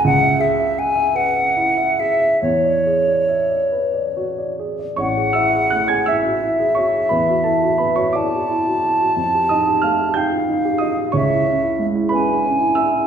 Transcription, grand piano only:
\new Staff \with { instrumentName = "Grand piano" } { \time 6/8 \key a \major \tempo 4. = 58 << { r2. | r2. | <cis'' cis'''>8 <e'' e'''>8 <fis'' fis'''>16 <gis'' gis'''>16 <e'' e'''>4 <cis'' cis'''>8 | <b' b''>8 <a' a''>8 <b' b''>16 <cis'' cis'''>16 <d'' d'''>4. |
r8 <ees'' ees'''>8 <f'' f'''>8 <g'' g'''>4 <ees'' ees'''>8 | <cis'' cis'''>4. <b' b''>4 <e'' e'''>8 | } \\ { cis,16 e''16 gis'16 e''16 fis''16 e''16 b'16 e''16 e'16 e''16 gis'16 e''16 | e,16 d''16 gis'16 d''16 e''16 d''16 b'16 d''16 fis'16 d''16 gis'16 d''16 | a,,16 gis'16 e'16 gis'16 a16 gis'16 e'16 fis'16 e'16 gis'16 fis'16 gis'16 | e,16 fis'16 e'16 fis'16 b16 fis'16 e'16 fis'16 e'16 fis'16 e'16 fis'16 |
f,16 g'16 ees'16 g'16 a16 g'16 ees'16 f'16 ees'16 g'16 f'16 g'16 | cis,16 e'16 cis'16 e'16 gis16 e'16 cis'16 d'16 cis'16 e'16 d'16 e'16 | } >> }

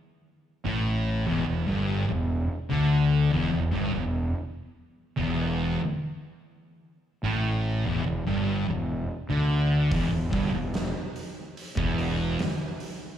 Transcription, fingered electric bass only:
\new Staff \with { instrumentName = "Fingered electric bass" } { \clef bass \time 4/4 \key e \minor \tempo 4 = 73 r8. a,,8. e,,16 e,,16 g,,8 e,,8 r16 d,8. | e,,16 e,,16 g,,16 e,,8 r4 e,,8. r4 | r8. a,,8. e,,16 e,,16 g,,8 e,,8 r16 d,8. | e,,16 e,,16 g,,16 e,,8 r4 e,,8. r4 | }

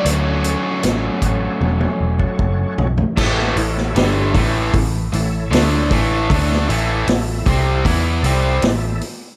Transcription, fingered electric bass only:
\new Staff \with { instrumentName = "Fingered electric bass" } { \clef bass \time 4/4 \key fis \minor \tempo 4 = 77 d,4 a,,8 a,,8 e,,8 e,,8 fis,,8 b,,8 | \key a \mixolydian a,,8 a,,8 g,,8 a,,8 a,,8 a,,8 d,8 a,,8 | d,8 a,,8 a,,8 c,8 e,8 c,8 a,,8 r8 | }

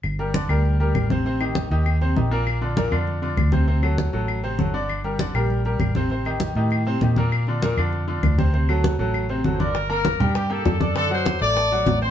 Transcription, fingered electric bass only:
\new Staff \with { instrumentName = "Fingered electric bass" } { \clef bass \time 4/4 \key g \minor \tempo 4 = 198 g,,4. d,4. a,,4~ | a,,4. ees,4. bes,,4~ | bes,,4. f,4. d,4~ | d,4. a,,4. g,,4~ |
g,,4. bes,,4. a,,4~ | a,,4. a,4. bes,4~ | bes,4. f,4. d,4~ | d,4. a,,4. g,,4~ |
g,,4. g,4. fis,4~ | fis,4. a,,4. a,,4 | }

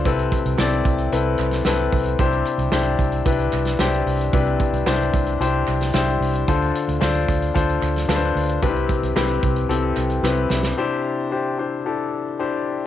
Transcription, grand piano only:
<<
  \new Staff \with { instrumentName = "Grand piano" } { \time 4/4 \key c \major \tempo 4 = 112 <c' e' a' b'>8 r8 <c' e' a' d''>8 r8 <c' e' a' b'>8 r8 <c' e' a' b'>8 r8 | <d' e' g' c''>8 r8 <d' e' g' c''>8 r8 <d' e' g' b'>8 r8 <d' e' g' c''>8 r8 | <d' e' g' b'>8 r8 <d' e' g' c''>8 r8 <d' e' g' c''>8 r8 <d' e' g' c''>8 r8 | <d' f' a' c''>8 r8 <d' f' a' c''>8 r8 <d' f' a' c''>8 r8 <d' f' a' b' c''>8 r8 |
<c' d' e' g' b'>8 r8 <c' e' g' b'>8 r8 <c' e' g' a'>8 r8 <c' e' g' b' b''>8 e''8 | <d' e' g' c''>8 r8 <d' e' g' c''>8 <d' e' g' c''>8 <d' e' g' a'>8 r8 <d' e' g' c''>8 r8 | }
  \new Staff \with { instrumentName = "Grand piano" } { \clef bass \time 4/4 \key c \major c4. r2 r8 | c4. r2 r8 | c4. r2 r8 | d4. r2 r8 |
c4. r2 r8 | c4. r2 r8 | }
>>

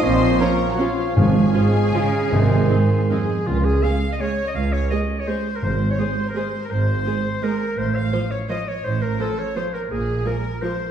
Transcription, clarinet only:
\new Staff \with { instrumentName = "Clarinet" } { \time 3/4 \key des \major \tempo 4 = 164 ees''4 des''4. r8 | f''2.~ | f''2 aes'4 | f'8 aes'8 f''8. ees''16 des''8. ees''16 |
f''8 des''8 ees''8. des''16 c''8. bes'16 | c''8. des''16 c''8. bes'16 c''8. bes'16 | c''2 bes'4 | c''8 f''4 des''8 ees''8 des''8 |
c''8 bes'8 a'8 des''8 c''8 bes'8 | aes'4 bes'4 c''4 | }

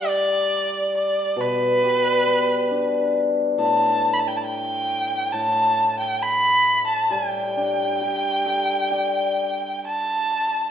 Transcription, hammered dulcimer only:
\new Staff \with { instrumentName = "Hammered dulcimer" } { \time 4/4 \tempo 4 = 68 g4. b,8 g8 b8 d'4 | a,2 a,2 | g8 d'8 g'8 a'8 d''2 | }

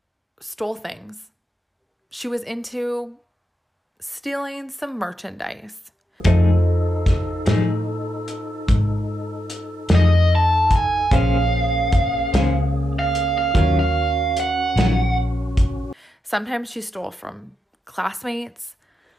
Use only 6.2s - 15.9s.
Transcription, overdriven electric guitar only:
\new Staff \with { instrumentName = "Overdriven electric guitar" } { \time 12/8 \key f \phrygian \tempo 4. = 49 r1 r8 ees''8 a''8 gis''8 | f''2~ f''16 f''8 f''8 f''8. ges''4 r4 | }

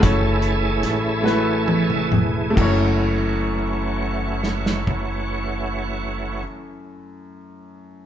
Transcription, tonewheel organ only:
<<
  \new Staff \with { instrumentName = "Tonewheel organ" } { \time 6/8 \key fis \minor \tempo 4. = 43 <cis' e' a'>2~ <cis' e' a'>8 r8 | <e a cis' fis'>2.~ | <e a cis' fis'>2. | }
  \new Staff \with { instrumentName = "Tonewheel organ" } { \time 6/8 \key fis \minor <e a gis'>2. | r2. | r2. | }
>>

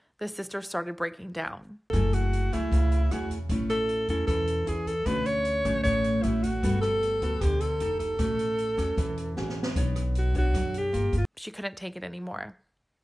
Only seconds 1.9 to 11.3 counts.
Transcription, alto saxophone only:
\new Staff \with { instrumentName = "Alto saxophone" } { \time 4/4 \key a \major \tempo 4 = 153 a'8 fis'4 e'4. fis'8 r8 | r8 a'4 a'8 a'4 gis'8 a'8 | b'8 cis''4. cis''4 e'8 fis'8~ | fis'8 a'4. g'8 a'4 a'8~ |
a'2.~ a'8 r8 | \key b \dorian r4 fis'8 fis'4 g'4 f'8 | }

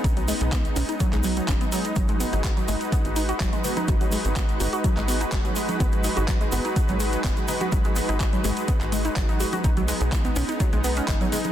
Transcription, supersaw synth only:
\new Staff \with { instrumentName = "Supersaw synth" } { \time 4/4 \key gis \minor \tempo 4 = 125 << { <b dis'>1 | <fis' b'>1~ | <fis' b'>1~ | <fis' b'>1~ |
<fis' b'>1 | <b dis'>1 | } \\ { gis1 | gis1~ | gis1~ | gis1~ |
gis1~ | gis1 | } >> }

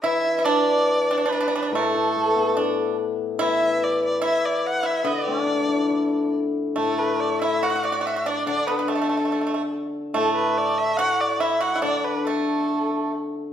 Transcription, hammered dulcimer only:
\new Staff \with { instrumentName = "Hammered dulcimer" } { \clef bass \time 2/4 \tempo 4 = 71 e2 | a,16 e16 a16 b16 e'4 | e2 | d16 a16 d'16 e'16 a'4 |
a,2 | d2 | a,2 | d2 | }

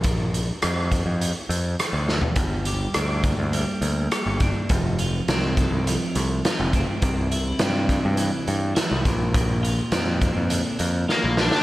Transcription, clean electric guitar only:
\new Staff \with { instrumentName = "Clean electric guitar" } { \time 4/4 \key bes \lydian \tempo 4 = 103 r1 | g,8 g'8 d'8 bes8 g8 bes8 g'8 d'8 | f,8 f'8 c'8 a8 f8 a8 f'8 c'8 | c8 e'8 c'8 g8 e8 g8 e'8 bes,8 |
bes,8 f'8 c'8 bes8 d8 bes8 f'8 c'8 | }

